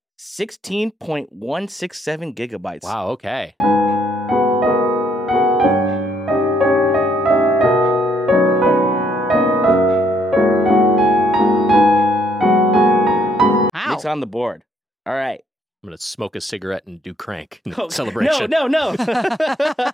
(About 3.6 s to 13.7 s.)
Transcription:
upright piano
3.60 G#2 B4 G#5
4.29 B3 F#4 G#4 B4 F#5
4.62 B3 F#4 D#5
4.66 G#4 A#4
5.28 F#5
5.33 B3 F#4 G#4 A#4
5.60 G5
5.64 G2 C#5
6.28 C#4 D#4 G4 D#5
6.61 C#4 D#4 G4 C#5
6.94 D#5
7.26 E5
7.30 C#4 D#4 G4
7.61 B2 A#4 D#5
8.28 F#3 B3 D#4 C#5
8.32 C#4
8.62 B3 C#4 B4
8.66 D#4
9.30 A#3 B3 C#4 D#5
9.34 D#4
9.64 E5
9.68 F#2 A#4
10.33 G#3 A#3 E4 C#5
10.37 F#4
10.66 G#3 A#3 F#5
10.70 E4 F#4
10.98 G#5
11.34 A#5
11.39 G#3 A#3 E4 F#4
11.69 G#2 G#5
11.73 B4
12.41 F#3 G#3 B3 F#4 F#5
12.73 G#3 A#3 B3 F#4 G#5
13.07 A#5
13.40 G#3 A#3 B3 F#4 B5

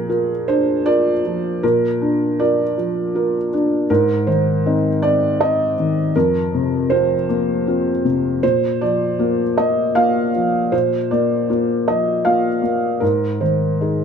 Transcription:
felt piano
Already playing: A#2 F3 G#4 A#4
0.09 F4 A#4
0.48 D4 C5
0.86 F4 A#4 D5
1.26 F3
1.63 A#2 A#4
2.02 D4
2.39 F4 A#4 D5
2.78 F3
3.15 F4 A#4
3.53 D4
3.90 G#2 A#4
4.27 D#3 C5
4.66 C4 D#4
5.02 C4 D5
5.41 C4 D#4 D#5
5.79 D#3
6.16 F2 A#4
6.54 C3
6.90 C4 F4 C5
7.29 A#3
7.67 C4 F4
8.05 C3
8.43 A#2 C5
8.81 F3 D5
9.19 A#3 F4
9.58 A#3 D#5
9.95 A#3 F4 F5
10.35 F3
10.72 A#2 C5
11.11 A#3 D5
11.49 A#3 F4
11.88 F3 D#5
12.25 A#3 F4 F5
12.62 A#3
13.00 G#2 A#4
13.41 D#3 C5
13.81 D#4 G#4

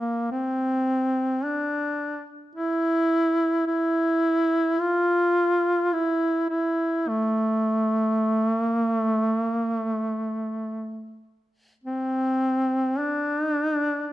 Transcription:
duduk
Already playing: A#3
0.32 C4
1.44 D4
2.55 E4
3.67 E4
4.80 F4
5.93 E4
6.50 E4
7.09 A3
8.60 A#3
8.92 A3
9.44 A#3
9.75 A3
11.84 C4
12.99 D4
13.40 D#4
13.52 D4

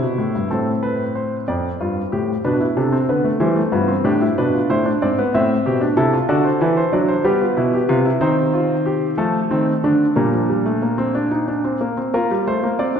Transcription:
grand piano
Already playing: E4 C5
0.02 B2
0.18 A2
0.35 G2
0.51 A2 C4 A4
0.83 B4
1.15 C5
1.48 F2 D5
1.80 G2 F4
2.12 A2 G4
2.44 B2 D4 B4
2.60 E4
2.77 C3 D4 A4
2.92 C4
3.09 D3 B3 B4
3.24 A3
3.40 E3 G3 E4 C5
3.56 A3
3.72 G2 B3 F4
3.88 C4
4.04 A2 D4 G4
4.21 E4
4.38 B2 D4 B4
4.54 F4
4.70 A2 E4 C5
4.86 D4
5.02 G#2 C4 D5
5.18 B3
5.34 A2 C4 E5
5.66 B2 G4
5.81 D4
5.97 C3 E4 A4
6.13 F4
6.29 D3 F#4 A4 D5
6.45 C5
6.61 E3 E4 B4
6.77 C5
6.93 F#3 D4 D5
7.08 C5
7.24 G3 B3 G4 B4
7.41 F4
7.57 B2 E4
7.74 G4
7.89 C3 F4
8.05 E4
8.21 D#3 C4 D#4 C5
8.54 F4
8.86 G4
9.18 F3 A3 A4
9.51 D#3 C4
9.84 D3 D4
10.16 A#2 G3 D4 A#4
10.33 F3
10.49 G3
10.65 A3
10.82 A#3
10.98 C4
11.15 D4
11.31 D#4
11.48 D4
11.64 C4
11.81 A#3
11.97 C4
12.14 A#3 F4 A#4
12.31 G3
12.47 A3 C5
12.63 A#3
12.79 C4 D5
12.96 D4

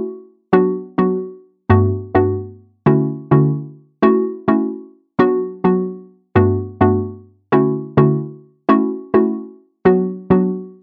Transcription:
synth pluck
0.53 F#3 B3 D4 F#4
0.98 F#3 B3 D4 F#4
1.70 G2 A3 B3 D4 F#4
2.15 G2 A3 B3 D4 F#4
2.86 D3 A3 C#4 E4 F#4
3.31 D3 A3 C#4 E4 F#4
4.03 A3 C#4 E4 F#4
4.48 A3 C#4 E4 F#4
5.19 F#3 B3 D4 F#4
5.64 F#3 B3 D4 F#4
6.35 G2 A3 B3 D4 F#4
6.81 G2 A3 B3 D4 F#4
7.52 D3 A3 C#4 E4 F#4
7.97 D3 A3 C#4 E4 F#4
8.69 A3 C#4 E4 F#4
9.14 A3 C#4 E4 F#4
9.85 F#3 B3 D4 F#4
10.30 F#3 B3 D4 F#4

